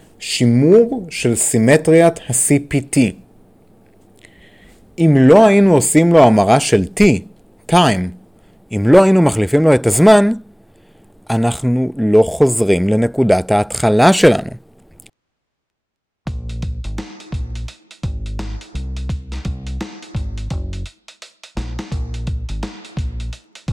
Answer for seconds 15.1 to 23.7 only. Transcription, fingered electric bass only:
16.27 A#1
16.84 G#1
17.32 A#1
18.03 G#1
18.74 C2
19.45 C2
20.15 G#1
20.51 F#1
21.56 A#1
21.92 A#1
22.49 G#1
22.97 A#1
23.68 G#1

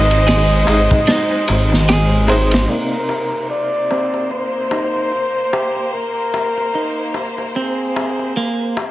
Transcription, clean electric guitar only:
0.27 G#4
1.07 D#4
1.89 G#4
2.29 C5
2.70 A#3
3.91 C4
4.72 D#4
5.53 G4
6.75 D#4
7.56 C4
8.37 A#3

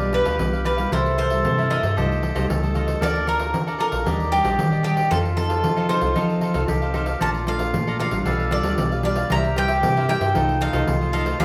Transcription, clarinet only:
Already playing: G4
0.92 A4
1.97 G4
2.49 A4
3.02 A#4
4.06 G4
5.11 F4
6.68 G4
7.20 F4
8.25 A4
9.30 G4
10.35 D#4
10.87 F4
11.40 G#4

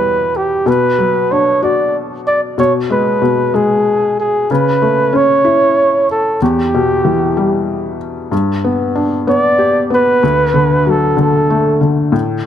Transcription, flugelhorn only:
Already playing: B4
0.37 G4
0.68 B4
1.32 C#5
1.63 D5
2.27 D5
2.60 C#5
2.92 B4
3.55 G#4
4.20 G#4
4.52 B4
5.16 C#5
6.11 A4
6.43 G4
9.29 D5
9.94 B4
10.90 A4
11.21 A4

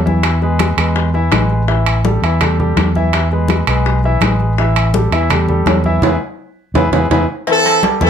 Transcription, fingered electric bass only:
Already playing: E2
0.77 E2
1.31 A1
2.22 E2
2.76 E2
3.67 B1
4.21 A1
5.11 E2
5.66 E2
6.02 E2
6.74 E2
6.92 E2
7.10 E2
8.01 E2

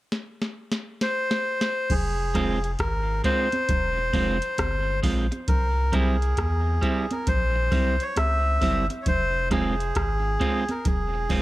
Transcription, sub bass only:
1.91 F1
2.80 G#1
3.70 E1
4.14 F1
4.60 G1
5.04 A#1
5.49 C2
6.39 E2
7.28 A#1
7.72 C2
8.18 C#2
8.62 G1
9.07 F1
9.97 G#1
10.86 E1
11.31 F1

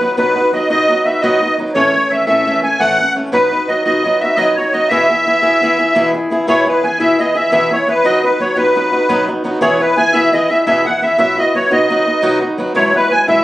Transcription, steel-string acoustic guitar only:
0.00 F#3 B3 D#4 F#4
0.17 B2 F#3 B3 D#4 F#4
0.36 B3 D#4 F#4
0.52 F#3 B3 D#4 F#4
0.70 B2 F#3 B3 D#4 F#4
0.89 F#3 B3 D#4 F#4
1.05 B3 D#4 F#4
1.23 B2 F#3 B3 D#4 F#4
1.42 B3 D#4
1.58 F#3 B3 D#4 F#4
1.75 A2 E3 A3 C#4 A4
1.93 A3 C#4 A4
2.10 E3 A3 C#4 A4
2.27 A2 E3 A3 C#4 A4
2.46 E3 A3 C#4 A4
2.62 A3 C#4 A4
2.80 A2 E3 A3 C#4 A4
2.98 A3 C#4 A4
3.15 E3 A3 C#4 A4
3.32 B2 F#3 B3 D#4 F#4
3.51 B3 D#4 F#4
3.68 F#3 B3 D#4 F#4
3.85 B2 F#3 B3 D#4 F#4
4.04 F#3 B3 D#4 F#4
4.21 B3 D#4 F#4
4.37 B2 F#3 B3 D#4 F#4
4.57 B3 D#4 F#4
4.73 F#3 B3 D#4 F#4
4.91 E2 B2 E3 B3 E4 G#4
5.09 E3 B3 E4 G#4
5.26 E3 B3 E4 G#4
5.42 E2 B2 E3 B3 E4 G#4
5.62 E3 B3 E4 G#4
5.78 E3 B3 E4 G#4
5.95 E2 B2 E3 B3 E4 G#4
6.14 E3 B3 E4 G#4
6.30 E3 B3 E4 G#4
6.47 E2 B2 E3 B3 E4 G#4
6.66 E3 B3 E4 G#4
6.83 E3 B3 E4 G#4
7.00 E2 B2 E3 B3 E4 G#4
7.19 E3 B3 E4 G#4
7.35 E3 B3 E4 G#4
7.51 E2 B2 E3 B3 E4 G#4
7.71 E3 B3 E4 G#4
7.87 E3 B3 E4 G#4
8.04 B2 F#3 B3 D#4 F#4
8.23 B3 D#4 F#4
8.39 F#3 B3 D#4 F#4
8.56 B2 F#3 B3 D#4 F#4
8.75 F#3 B3 D#4 F#4
8.92 B3 D#4 F#4
9.09 B2 F#3 B3 D#4 F#4
9.27 B3 D#4 F#4
9.44 F#3 B3 D#4 F#4
9.61 E2 B2 E3 B3 E4 G#4
9.79 E3 B3 E4 G#4
9.96 E3 B3 E4 G#4
10.14 E2 B2 E3 B3 E4 G#4
10.32 E3 B3 E4 G#4
10.50 E3 B3 E4 G#4
10.67 E2 B2 E3 B3 E4 G#4
10.85 E3 B3 E4 G#4
11.02 E3 B3 E4 G#4
11.18 B2 F#3 B3 E4 F#4
11.38 B3 E4 F#4
11.54 F#3 B3 E4 F#4
11.71 B2 F#3 B3 D#4 F#4
11.89 F#3 B3 D#4 F#4
12.06 B3 D#4 F#4
12.22 B2 F#3 B3 D#4 F#4
12.41 B3 D#4 F#4
12.58 F#3 B3 D#4 F#4
12.74 E2 B2 F#3 G#3 B3 E4
12.94 F#3 G#3 B3 E4
13.10 F#3 G#3 B3 E4
13.28 E2 B2 F#3 G#3 B3 E4

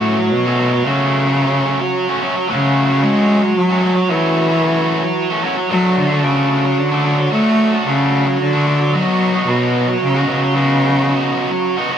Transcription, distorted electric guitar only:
Already playing: F#3 A3 C#4 F#4
0.19 muted distorted electric guitar stroke
0.45 A3 C#4 F#4
0.59 F#3 A3 C#4 F#4
0.73 muted distorted electric guitar stroke
0.86 F#3 A3 C#4 F#4
1.26 A3 C#4 F#4
1.40 F#3 A3 C#4 F#4
1.80 muted distorted electric guitar stroke
2.08 A3 C#4 F#4
2.21 F#3 A3 C#4 F#4
2.35 muted distorted electric guitar stroke
2.49 F#3 A3 C#4 F#4
2.89 A3 C#4 F#4
3.02 F#3 A3 C#4 F#4
3.42 muted distorted electric guitar stroke
3.69 A3 C#4 F#4
3.82 F#3 A3 C#4 F#4
3.95 muted distorted electric guitar stroke
4.09 F#3 A3 C#4 F#4
4.49 A3 C#4 F#4
4.62 F#3 A3 C#4 F#4
5.03 muted distorted electric guitar stroke
5.30 A3 C#4 F#4
5.43 F#3 A3 C#4 F#4
5.57 muted distorted electric guitar stroke
5.70 F#3 A3 D4 F#4
6.10 A3 D4 F#4
6.23 F#3 A3 D4 F#4
6.65 muted distorted electric guitar stroke
6.91 A3 D4 F#4
7.04 F#3 A3 D4 F#4
7.18 muted distorted electric guitar stroke
7.31 F#3 A3 D4 F#4
7.72 A3 D4 F#4
7.86 F#3 A3 D4 F#4
8.27 muted distorted electric guitar stroke
8.53 A3 D4 F#4
8.66 F#3 A3 D4 F#4
8.80 muted distorted electric guitar stroke
8.93 F#3 B3 D#4 F#4
9.33 B3 D#4 F#4
9.47 F#3 B3 D#4 F#4
9.88 muted distorted electric guitar stroke
10.14 B3 D#4 F#4
10.28 F#3 B3 D#4 F#4
10.42 muted distorted electric guitar stroke
10.55 F#3 B3 D#4 F#4
10.97 B3 D#4 F#4
11.10 F#3 B3 D#4 F#4
11.51 muted distorted electric guitar stroke
11.77 B3 D#4 F#4
11.90 F#3 B3 D#4 F#4

